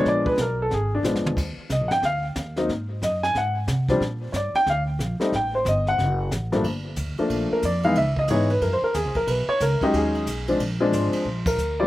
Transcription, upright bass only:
X:1
M:4/4
L:1/8
Q:"Swing" 1/4=182
K:Gm
V:1 name="Upright bass" clef=bass
B,,,2 _C,,2 _A,,,2 (3B,,, A,,, F,,, | E,, z (3C,, B,,, G,,, D,,2 E,,2 | _A,,2 _G,,2 A,,2 C,2 | B,,2 G,, z D,,2 B,,, z |
A,,,2 G,,,2 ^F,,,2 A,,,2 | G,,,2 D,, z B,,, z F,,2 | _D,,2 _A,,2 _G,, z (3E,, D,, B,,, | =B,,, z ^C,, z ^D,,2 B,,,2 |
B,,,2 _A,,, z B,,,2 D,,2 |]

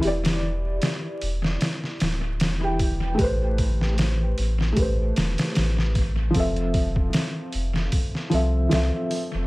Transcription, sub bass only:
X:1
M:4/4
L:1/16
Q:"Swing 16ths" 1/4=76
K:Am
V:1 name="Sub bass" clef=bass
E,,,4 z2 E,,,2 z2 D,,,2 E,,,4 | A,,,6 A,,,2 A,,,2 E,,, z A,,,4 | F,,,4 z2 F,,,2 z2 C,,2 C,, z2 F,,, |]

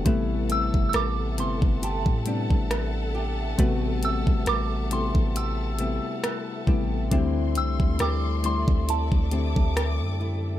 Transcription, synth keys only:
X:1
M:4/4
L:1/8
Q:"Swing 16ths" 1/4=68
K:Ador
V:1 name="Synth keys"
[C,G,A,B,E]3 [C,G,A,B,E]2 [C,G,A,B,D]3 | [C,G,A,B,F]3 [C,G,A,B,E]2 [C,G,A,B,E]2 [C,G,A,B,E] | [D,F,G,A,CE]3 [D,G,A,CE]2 [D,A,CEG]3 |]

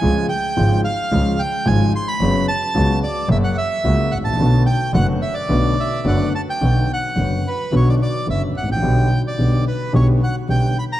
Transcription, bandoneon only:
X:1
M:4/4
L:1/16
Q:1/4=109
K:Bm
V:1 name="Bandoneon"
^g2 =g4 ^e4 g2 ^g2 =c' b- | b2 a4 d2 e f e4 f a- | a2 g2 f2 e d3 e2 f2 a g- | g2 f4 B2 c d d2 e2 f g- |
g3 d3 B2 c2 f2 g2 b ^a |]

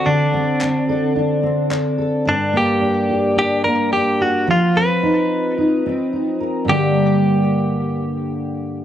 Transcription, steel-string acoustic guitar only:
X:1
M:4/4
L:1/8
Q:"Swing 16ths" 1/4=109
K:Gm
V:1 name="Steel-string acoustic guitar"
[D,CDA] C D A D C D A | G,, B, D G D B, D G | F, C E2 E C E B | [G,,D,G,B,DG]8 |]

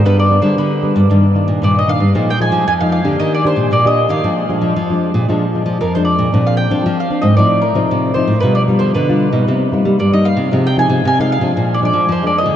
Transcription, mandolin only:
X:1
M:4/4
L:1/16
Q:1/4=115
K:Bbmix
V:1 name="Mandolin"
=B d2 c B4 z4 d e f2- | f g a2 a f f2 e d c2 d e2 f- | f12 B c d2- | d f g3 f2 e d2 B4 c2 |
=B d2 c B4 z4 d e f2- | f g a2 a f f3 d d2 c d e2 |]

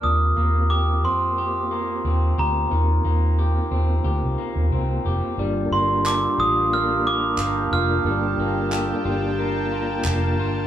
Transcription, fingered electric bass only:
X:1
M:4/4
L:1/16
Q:"Swing 16ths" 1/4=90
K:Gm
V:1 name="Fingered electric bass" clef=bass
E,,2 E,,4 F,,6 E,,2 D,,2 | E,,2 E,,4 E,,2 D,, C,, z E,, C,,2 F,,, z | G,,,2 G,,,4 A,,,6 G,,,2 F,,,2 | G,,,2 G,,,4 G,,,6 F,,,2 G,,,2 |]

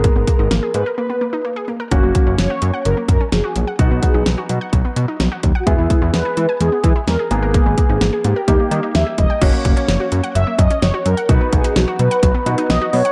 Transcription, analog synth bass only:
X:1
M:4/4
L:1/16
Q:1/4=128
K:F#mix
V:1 name="Analog synth bass" clef=bass
z G,,, z G,,, G,,, z G,, z8 z | F,,, F,,, z F,,, F,,, z F,, z F,,, z F,, z F,,, z A,,, z | B,,, B,,, z B,,, B,,, z B,, z B,,, z B,, z B,,, z D,, z | E,, E,, z E,, E,, z E, z E,, z E, z E,, z G,,,2- |
G,,, G,,, z G,,, G,,, z G,, z D,, z D, z D,, z E,,, z | F,,, z F,,, z F,,, z F,, z F,,, z F,, z F,,, z F,, z | B,,, z B,,, z B,,, z B,, z B,,, z B,, z B,,, z B,, z |]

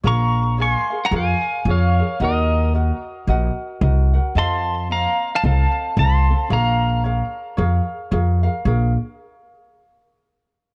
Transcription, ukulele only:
X:1
M:4/4
L:1/8
Q:"Swing" 1/4=111
K:Bbm
V:1 name="Ukulele"
[ABdf]2 [ABdf] [ABf] [ABdf]2 [ABdf] [ABf] | [GBeg]2 [GBeg]2 [GBeg]2 [GBeg] [GBg] | [C=Aef]2 [Cef]2 [CAef]2 [CAef] [CAf] | [ABdf]2 [ABdf]2 [ABdf]2 [ABdf] [ABf] |
[ABdf] z6 z |]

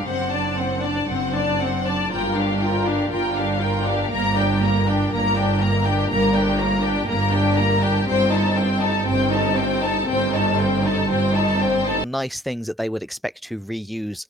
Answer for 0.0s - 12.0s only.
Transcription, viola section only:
X:1
M:4/4
L:1/16
Q:1/4=60
K:Gdor
V:1 name="Viola section"
C D C D C D C D F D F D F D F D | [K:Gm] B, D B, D B, D B, D B, D B, D B, D B, D | C E C E C E C E C E C E C E C E |]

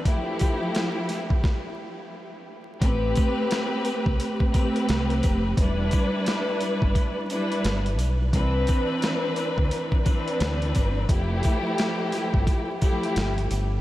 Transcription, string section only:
X:1
M:4/4
L:1/8
Q:"Swing 16ths" 1/4=87
K:Am
V:1 name="String section"
[F,A,EG]4- [F,A,EG] z3 | [A,CGB]4- [A,CGB] [A,CGB]3 | [G,DEB]4- [G,DEB] [G,DEB]2 z | [E,CDB]4- [E,CDB] [E,CDB]3 |
[F,A,EG]4- [F,A,EG] [F,A,EG]2 z |]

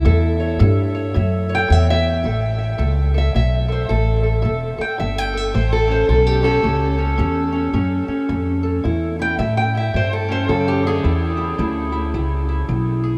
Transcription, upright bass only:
X:1
M:4/4
L:1/8
Q:"Swing" 1/4=109
K:Amix
V:1 name="Upright bass" clef=bass
E,,2 G,,2 F,,2 E,,2 | A,,,2 C,,2 B,,,2 A,,,2 | E,,, z G,,,2 A,,,2 B,,,2 | C,,2 E,,2 F,, z =F,,2 |
E,,2 A,,2 G,,2 F,,2 | E,,2 D,,2 C,,2 B,,,2 |]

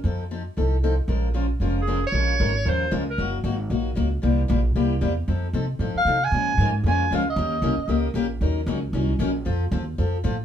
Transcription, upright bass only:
X:1
M:4/4
L:1/8
Q:"Swing" 1/4=230
K:Bbm
V:1 name="Upright bass" clef=bass
F,,4 C,,4 | B,,,4 F,,,4 | B,,,2 A,,,2 E,,2 D,,2 | G,,,2 A,,,2 B,,,2 D,,2 |
C,,2 B,,,2 C,,2 =E,,2 | F,,2 C,2 =A,, z C,2 | B,,2 A,,2 F,,2 D,,2 | E,,2 C,, z D,,2 B,,,2 |
E,,2 D,,2 C,,2 B,,,2 | F,,2 E,,2 F,,2 =A,,2 |]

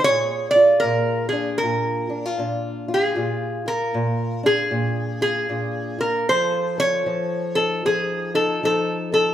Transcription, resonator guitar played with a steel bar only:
X:1
M:4/4
L:1/8
Q:"Swing" 1/4=77
K:Bbmix
V:1 name="Resonator guitar played with a steel bar"
_d =d B A B2 z A- | A B2 A2 A2 B | c _d2 =A _A =A A A |]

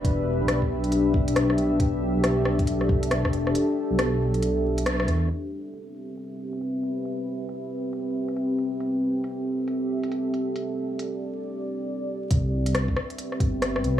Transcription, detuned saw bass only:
X:1
M:4/4
L:1/16
Q:"Swing 16ths" 1/4=137
K:Clyd
V:1 name="Detuned saw bass" clef=bass
E,,,3 B,,,12- B,,,- | B,,,3 B,,,8- B,,,3 E,,,2 | z3 B,,,8- B,,, B,,,2 E,,2 | z16 |
z16 | z16 | z16 | C,,6 z4 G,,,4 C,,2 |]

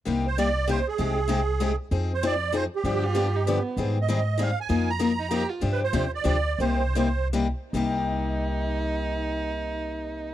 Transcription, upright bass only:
X:1
M:3/4
L:1/8
Q:"Swing" 1/4=194
K:Cm
V:1 name="Upright bass" clef=bass
C,,6 | C,,6 | F,,6 | G,,6 |
A,,6 | F,,6 | G,,2 E,,2 D,,2 | C,,6 |
C,,6- | C,,6 |]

